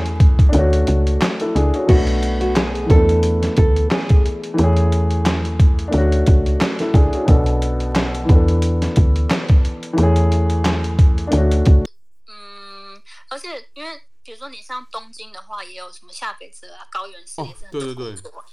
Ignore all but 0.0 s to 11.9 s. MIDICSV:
0, 0, Header, 1, 5, 480
1, 0, Start_track
1, 0, Tempo, 674157
1, 1344, Time_signature, 4, 2, 24, 8
1, 8444, End_track
2, 0, Start_track
2, 0, Title_t, "Nylon-string guitar"
2, 0, Program_c, 0, 24
2, 1341, Note_on_c, 0, 66, 99
2, 1693, Note_off_c, 0, 66, 0
2, 1715, Note_on_c, 0, 66, 72
2, 1812, Note_off_c, 0, 66, 0
2, 1827, Note_on_c, 0, 68, 82
2, 2042, Note_off_c, 0, 68, 0
2, 2069, Note_on_c, 0, 69, 78
2, 2518, Note_off_c, 0, 69, 0
2, 2546, Note_on_c, 0, 69, 70
2, 2761, Note_off_c, 0, 69, 0
2, 2784, Note_on_c, 0, 68, 71
2, 3000, Note_off_c, 0, 68, 0
2, 8444, End_track
3, 0, Start_track
3, 0, Title_t, "Upright piano"
3, 0, Program_c, 1, 0
3, 0, Control_c, 1, 64, 127
3, 0, Note_on_c, 1, 52, 91
3, 0, Note_on_c, 1, 57, 72
3, 0, Note_on_c, 1, 61, 76
3, 0, Note_on_c, 1, 68, 94
3, 348, Note_on_c, 1, 62, 79
3, 349, Note_off_c, 1, 52, 0
3, 360, Note_off_c, 1, 57, 0
3, 371, Note_on_c, 1, 57, 73
3, 373, Note_off_c, 1, 61, 0
3, 384, Note_off_c, 1, 68, 0
3, 394, Note_on_c, 1, 61, 72
3, 395, Control_c, 1, 64, 0
3, 417, Note_on_c, 1, 66, 85
3, 505, Control_c, 1, 64, 127
3, 860, Note_off_c, 1, 61, 0
3, 871, Note_off_c, 1, 66, 0
3, 1003, Note_on_c, 1, 69, 65
3, 1007, Note_on_c, 1, 64, 56
3, 1102, Note_off_c, 1, 62, 0
3, 1102, Note_off_c, 1, 69, 0
3, 1104, Note_off_c, 1, 64, 0
3, 1108, Note_on_c, 1, 68, 72
3, 1112, Note_on_c, 1, 62, 65
3, 1233, Note_off_c, 1, 68, 0
3, 1235, Note_off_c, 1, 62, 0
3, 1245, Note_on_c, 1, 66, 63
3, 1249, Note_on_c, 1, 61, 57
3, 1318, Note_off_c, 1, 57, 0
3, 1327, Note_on_c, 1, 47, 67
3, 1337, Note_on_c, 1, 59, 61
3, 1349, Note_on_c, 1, 62, 60
3, 1354, Control_c, 1, 64, 0
3, 1361, Note_on_c, 1, 57, 76
3, 1469, Note_off_c, 1, 66, 0
3, 1471, Note_off_c, 1, 61, 0
3, 1492, Control_c, 1, 64, 127
3, 2033, Note_on_c, 1, 52, 66
3, 2046, Note_off_c, 1, 59, 0
3, 2056, Note_off_c, 1, 47, 0
3, 2057, Note_on_c, 1, 59, 64
3, 2067, Note_off_c, 1, 62, 0
3, 2073, Note_off_c, 1, 57, 0
3, 2075, Control_c, 1, 64, 0
3, 2079, Note_on_c, 1, 62, 56
3, 2103, Note_on_c, 1, 57, 70
3, 2208, Control_c, 1, 64, 127
3, 3221, Note_off_c, 1, 52, 0
3, 3231, Note_on_c, 1, 52, 85
3, 3236, Note_off_c, 1, 59, 0
3, 3244, Note_off_c, 1, 57, 0
3, 3248, Note_off_c, 1, 62, 0
3, 3255, Note_on_c, 1, 57, 71
3, 3273, Control_c, 1, 64, 0
3, 3278, Note_on_c, 1, 61, 73
3, 3301, Note_on_c, 1, 68, 91
3, 3395, Control_c, 1, 64, 127
3, 4187, Note_on_c, 1, 62, 74
3, 4188, Note_off_c, 1, 52, 0
3, 4199, Note_off_c, 1, 57, 0
3, 4210, Note_on_c, 1, 57, 74
3, 4212, Note_off_c, 1, 61, 0
3, 4224, Note_off_c, 1, 68, 0
3, 4234, Control_c, 1, 64, 0
3, 4234, Note_on_c, 1, 61, 73
3, 4257, Note_on_c, 1, 66, 89
3, 4366, Control_c, 1, 64, 127
3, 4700, Note_off_c, 1, 61, 0
3, 4711, Note_off_c, 1, 66, 0
3, 4843, Note_on_c, 1, 69, 61
3, 4848, Note_on_c, 1, 64, 56
3, 4941, Note_off_c, 1, 62, 0
3, 4942, Note_off_c, 1, 69, 0
3, 4944, Note_off_c, 1, 64, 0
3, 4947, Note_on_c, 1, 68, 72
3, 4952, Note_on_c, 1, 62, 65
3, 5072, Note_off_c, 1, 68, 0
3, 5074, Note_off_c, 1, 62, 0
3, 5086, Note_on_c, 1, 66, 60
3, 5091, Note_on_c, 1, 61, 57
3, 5158, Note_off_c, 1, 57, 0
3, 5165, Note_on_c, 1, 47, 69
3, 5176, Note_on_c, 1, 59, 61
3, 5188, Note_on_c, 1, 62, 62
3, 5194, Control_c, 1, 64, 0
3, 5200, Note_on_c, 1, 69, 76
3, 5310, Note_off_c, 1, 66, 0
3, 5312, Note_off_c, 1, 61, 0
3, 5326, Control_c, 1, 64, 127
3, 5873, Note_on_c, 1, 52, 68
3, 5886, Note_off_c, 1, 59, 0
3, 5895, Note_off_c, 1, 47, 0
3, 5897, Note_on_c, 1, 59, 64
3, 5906, Note_off_c, 1, 62, 0
3, 5912, Note_off_c, 1, 69, 0
3, 5913, Control_c, 1, 64, 0
3, 5920, Note_on_c, 1, 62, 57
3, 5944, Note_on_c, 1, 69, 69
3, 6057, Control_c, 1, 64, 127
3, 7060, Note_off_c, 1, 52, 0
3, 7071, Note_on_c, 1, 52, 87
3, 7077, Note_off_c, 1, 59, 0
3, 7088, Note_off_c, 1, 62, 0
3, 7095, Note_on_c, 1, 57, 71
3, 7101, Note_off_c, 1, 69, 0
3, 7114, Control_c, 1, 64, 0
3, 7118, Note_on_c, 1, 61, 73
3, 7141, Note_on_c, 1, 68, 96
3, 7258, Control_c, 1, 64, 127
3, 8027, Note_on_c, 1, 62, 76
3, 8028, Note_off_c, 1, 52, 0
3, 8040, Note_off_c, 1, 57, 0
3, 8051, Note_on_c, 1, 57, 69
3, 8052, Note_off_c, 1, 61, 0
3, 8064, Note_off_c, 1, 68, 0
3, 8073, Control_c, 1, 64, 0
3, 8074, Note_on_c, 1, 61, 71
3, 8098, Note_on_c, 1, 66, 84
3, 8202, Control_c, 1, 64, 127
3, 8444, Note_off_c, 1, 57, 0
3, 8444, Note_off_c, 1, 61, 0
3, 8444, Note_off_c, 1, 62, 0
3, 8444, Note_off_c, 1, 66, 0
3, 8444, End_track
4, 0, Start_track
4, 0, Title_t, "FM bass"
4, 0, Program_c, 2, 39
4, 0, Note_on_c, 2, 40, 109
4, 357, Note_off_c, 2, 40, 0
4, 387, Note_on_c, 2, 38, 109
4, 594, Note_off_c, 2, 38, 0
4, 626, Note_on_c, 2, 37, 95
4, 834, Note_off_c, 2, 37, 0
4, 1107, Note_on_c, 2, 37, 95
4, 1221, Note_off_c, 2, 37, 0
4, 1347, Note_on_c, 2, 35, 107
4, 2037, Note_off_c, 2, 35, 0
4, 2065, Note_on_c, 2, 40, 91
4, 2481, Note_off_c, 2, 40, 0
4, 2550, Note_on_c, 2, 38, 89
4, 2755, Note_off_c, 2, 38, 0
4, 3269, Note_on_c, 2, 40, 112
4, 4198, Note_off_c, 2, 40, 0
4, 4228, Note_on_c, 2, 38, 110
4, 4434, Note_off_c, 2, 38, 0
4, 4469, Note_on_c, 2, 37, 93
4, 4675, Note_off_c, 2, 37, 0
4, 4943, Note_on_c, 2, 37, 91
4, 5059, Note_off_c, 2, 37, 0
4, 5187, Note_on_c, 2, 35, 105
4, 5877, Note_off_c, 2, 35, 0
4, 5906, Note_on_c, 2, 40, 93
4, 6321, Note_off_c, 2, 40, 0
4, 6388, Note_on_c, 2, 38, 89
4, 6595, Note_off_c, 2, 38, 0
4, 7107, Note_on_c, 2, 40, 111
4, 8037, Note_off_c, 2, 40, 0
4, 8066, Note_on_c, 2, 38, 109
4, 8274, Note_off_c, 2, 38, 0
4, 8309, Note_on_c, 2, 37, 94
4, 8444, Note_off_c, 2, 37, 0
4, 8444, End_track
5, 0, Start_track
5, 0, Title_t, "Drums"
5, 39, Note_on_c, 9, 42, 54
5, 110, Note_off_c, 9, 42, 0
5, 143, Note_on_c, 9, 36, 96
5, 144, Note_on_c, 9, 42, 76
5, 214, Note_off_c, 9, 36, 0
5, 215, Note_off_c, 9, 42, 0
5, 277, Note_on_c, 9, 36, 86
5, 280, Note_on_c, 9, 42, 51
5, 348, Note_off_c, 9, 36, 0
5, 351, Note_off_c, 9, 42, 0
5, 377, Note_on_c, 9, 42, 105
5, 449, Note_off_c, 9, 42, 0
5, 519, Note_on_c, 9, 42, 64
5, 590, Note_off_c, 9, 42, 0
5, 619, Note_on_c, 9, 42, 83
5, 690, Note_off_c, 9, 42, 0
5, 760, Note_on_c, 9, 42, 54
5, 831, Note_off_c, 9, 42, 0
5, 865, Note_on_c, 9, 39, 100
5, 868, Note_on_c, 9, 38, 118
5, 871, Note_on_c, 9, 42, 89
5, 937, Note_off_c, 9, 39, 0
5, 939, Note_off_c, 9, 38, 0
5, 942, Note_off_c, 9, 42, 0
5, 994, Note_on_c, 9, 42, 53
5, 1065, Note_off_c, 9, 42, 0
5, 1110, Note_on_c, 9, 42, 62
5, 1182, Note_off_c, 9, 42, 0
5, 1238, Note_on_c, 9, 42, 53
5, 1309, Note_off_c, 9, 42, 0
5, 1344, Note_on_c, 9, 42, 85
5, 1344, Note_on_c, 9, 49, 92
5, 1345, Note_on_c, 9, 36, 108
5, 1415, Note_off_c, 9, 42, 0
5, 1416, Note_off_c, 9, 36, 0
5, 1416, Note_off_c, 9, 49, 0
5, 1473, Note_on_c, 9, 42, 57
5, 1544, Note_off_c, 9, 42, 0
5, 1585, Note_on_c, 9, 42, 69
5, 1656, Note_off_c, 9, 42, 0
5, 1715, Note_on_c, 9, 42, 46
5, 1786, Note_off_c, 9, 42, 0
5, 1821, Note_on_c, 9, 42, 98
5, 1825, Note_on_c, 9, 39, 92
5, 1827, Note_on_c, 9, 38, 111
5, 1892, Note_off_c, 9, 42, 0
5, 1896, Note_off_c, 9, 39, 0
5, 1898, Note_off_c, 9, 38, 0
5, 1961, Note_on_c, 9, 42, 52
5, 2032, Note_off_c, 9, 42, 0
5, 2064, Note_on_c, 9, 36, 93
5, 2065, Note_on_c, 9, 42, 76
5, 2135, Note_off_c, 9, 36, 0
5, 2136, Note_off_c, 9, 42, 0
5, 2201, Note_on_c, 9, 42, 50
5, 2272, Note_off_c, 9, 42, 0
5, 2299, Note_on_c, 9, 42, 98
5, 2370, Note_off_c, 9, 42, 0
5, 2440, Note_on_c, 9, 42, 64
5, 2443, Note_on_c, 9, 38, 36
5, 2512, Note_off_c, 9, 42, 0
5, 2514, Note_off_c, 9, 38, 0
5, 2540, Note_on_c, 9, 42, 82
5, 2547, Note_on_c, 9, 36, 89
5, 2611, Note_off_c, 9, 42, 0
5, 2619, Note_off_c, 9, 36, 0
5, 2681, Note_on_c, 9, 42, 52
5, 2752, Note_off_c, 9, 42, 0
5, 2785, Note_on_c, 9, 39, 94
5, 2787, Note_on_c, 9, 38, 120
5, 2791, Note_on_c, 9, 42, 89
5, 2856, Note_off_c, 9, 39, 0
5, 2859, Note_off_c, 9, 38, 0
5, 2862, Note_off_c, 9, 42, 0
5, 2914, Note_on_c, 9, 42, 55
5, 2922, Note_on_c, 9, 36, 95
5, 2986, Note_off_c, 9, 42, 0
5, 2993, Note_off_c, 9, 36, 0
5, 3030, Note_on_c, 9, 42, 61
5, 3101, Note_off_c, 9, 42, 0
5, 3158, Note_on_c, 9, 42, 53
5, 3229, Note_off_c, 9, 42, 0
5, 3264, Note_on_c, 9, 42, 88
5, 3336, Note_off_c, 9, 42, 0
5, 3393, Note_on_c, 9, 42, 60
5, 3464, Note_off_c, 9, 42, 0
5, 3506, Note_on_c, 9, 42, 69
5, 3577, Note_off_c, 9, 42, 0
5, 3635, Note_on_c, 9, 42, 47
5, 3706, Note_off_c, 9, 42, 0
5, 3742, Note_on_c, 9, 42, 99
5, 3745, Note_on_c, 9, 39, 90
5, 3747, Note_on_c, 9, 38, 114
5, 3813, Note_off_c, 9, 42, 0
5, 3817, Note_off_c, 9, 39, 0
5, 3819, Note_off_c, 9, 38, 0
5, 3880, Note_on_c, 9, 42, 52
5, 3951, Note_off_c, 9, 42, 0
5, 3984, Note_on_c, 9, 36, 95
5, 3985, Note_on_c, 9, 42, 75
5, 4055, Note_off_c, 9, 36, 0
5, 4056, Note_off_c, 9, 42, 0
5, 4121, Note_on_c, 9, 42, 50
5, 4192, Note_off_c, 9, 42, 0
5, 4219, Note_on_c, 9, 42, 100
5, 4290, Note_off_c, 9, 42, 0
5, 4359, Note_on_c, 9, 42, 62
5, 4431, Note_off_c, 9, 42, 0
5, 4460, Note_on_c, 9, 42, 83
5, 4468, Note_on_c, 9, 36, 86
5, 4531, Note_off_c, 9, 42, 0
5, 4539, Note_off_c, 9, 36, 0
5, 4600, Note_on_c, 9, 42, 50
5, 4671, Note_off_c, 9, 42, 0
5, 4706, Note_on_c, 9, 39, 100
5, 4708, Note_on_c, 9, 38, 120
5, 4711, Note_on_c, 9, 42, 86
5, 4777, Note_off_c, 9, 39, 0
5, 4779, Note_off_c, 9, 38, 0
5, 4782, Note_off_c, 9, 42, 0
5, 4834, Note_on_c, 9, 42, 54
5, 4842, Note_on_c, 9, 38, 39
5, 4905, Note_off_c, 9, 42, 0
5, 4913, Note_off_c, 9, 38, 0
5, 4942, Note_on_c, 9, 36, 94
5, 4949, Note_on_c, 9, 42, 60
5, 5013, Note_off_c, 9, 36, 0
5, 5021, Note_off_c, 9, 42, 0
5, 5077, Note_on_c, 9, 42, 54
5, 5148, Note_off_c, 9, 42, 0
5, 5183, Note_on_c, 9, 42, 86
5, 5185, Note_on_c, 9, 36, 114
5, 5254, Note_off_c, 9, 42, 0
5, 5256, Note_off_c, 9, 36, 0
5, 5313, Note_on_c, 9, 42, 58
5, 5384, Note_off_c, 9, 42, 0
5, 5426, Note_on_c, 9, 42, 67
5, 5497, Note_off_c, 9, 42, 0
5, 5555, Note_on_c, 9, 42, 46
5, 5626, Note_off_c, 9, 42, 0
5, 5662, Note_on_c, 9, 42, 98
5, 5665, Note_on_c, 9, 39, 90
5, 5667, Note_on_c, 9, 38, 110
5, 5733, Note_off_c, 9, 42, 0
5, 5736, Note_off_c, 9, 39, 0
5, 5738, Note_off_c, 9, 38, 0
5, 5801, Note_on_c, 9, 42, 51
5, 5872, Note_off_c, 9, 42, 0
5, 5904, Note_on_c, 9, 36, 92
5, 5905, Note_on_c, 9, 42, 73
5, 5975, Note_off_c, 9, 36, 0
5, 5976, Note_off_c, 9, 42, 0
5, 6041, Note_on_c, 9, 42, 50
5, 6112, Note_off_c, 9, 42, 0
5, 6139, Note_on_c, 9, 42, 99
5, 6210, Note_off_c, 9, 42, 0
5, 6280, Note_on_c, 9, 42, 63
5, 6282, Note_on_c, 9, 38, 36
5, 6351, Note_off_c, 9, 42, 0
5, 6353, Note_off_c, 9, 38, 0
5, 6379, Note_on_c, 9, 42, 79
5, 6387, Note_on_c, 9, 36, 87
5, 6450, Note_off_c, 9, 42, 0
5, 6458, Note_off_c, 9, 36, 0
5, 6520, Note_on_c, 9, 42, 52
5, 6592, Note_off_c, 9, 42, 0
5, 6626, Note_on_c, 9, 39, 96
5, 6628, Note_on_c, 9, 38, 121
5, 6631, Note_on_c, 9, 42, 85
5, 6697, Note_off_c, 9, 39, 0
5, 6699, Note_off_c, 9, 38, 0
5, 6702, Note_off_c, 9, 42, 0
5, 6754, Note_on_c, 9, 42, 54
5, 6762, Note_on_c, 9, 36, 96
5, 6825, Note_off_c, 9, 42, 0
5, 6833, Note_off_c, 9, 36, 0
5, 6870, Note_on_c, 9, 42, 58
5, 6941, Note_off_c, 9, 42, 0
5, 6998, Note_on_c, 9, 42, 51
5, 7069, Note_off_c, 9, 42, 0
5, 7104, Note_on_c, 9, 42, 88
5, 7175, Note_off_c, 9, 42, 0
5, 7233, Note_on_c, 9, 42, 60
5, 7304, Note_off_c, 9, 42, 0
5, 7346, Note_on_c, 9, 42, 70
5, 7417, Note_off_c, 9, 42, 0
5, 7474, Note_on_c, 9, 42, 47
5, 7545, Note_off_c, 9, 42, 0
5, 7581, Note_on_c, 9, 42, 99
5, 7585, Note_on_c, 9, 39, 93
5, 7587, Note_on_c, 9, 38, 113
5, 7653, Note_off_c, 9, 42, 0
5, 7656, Note_off_c, 9, 39, 0
5, 7658, Note_off_c, 9, 38, 0
5, 7720, Note_on_c, 9, 42, 52
5, 7791, Note_off_c, 9, 42, 0
5, 7823, Note_on_c, 9, 36, 96
5, 7823, Note_on_c, 9, 42, 72
5, 7894, Note_off_c, 9, 36, 0
5, 7894, Note_off_c, 9, 42, 0
5, 7960, Note_on_c, 9, 42, 47
5, 8031, Note_off_c, 9, 42, 0
5, 8058, Note_on_c, 9, 42, 100
5, 8129, Note_off_c, 9, 42, 0
5, 8199, Note_on_c, 9, 42, 64
5, 8270, Note_off_c, 9, 42, 0
5, 8299, Note_on_c, 9, 42, 82
5, 8307, Note_on_c, 9, 36, 88
5, 8370, Note_off_c, 9, 42, 0
5, 8378, Note_off_c, 9, 36, 0
5, 8444, End_track
0, 0, End_of_file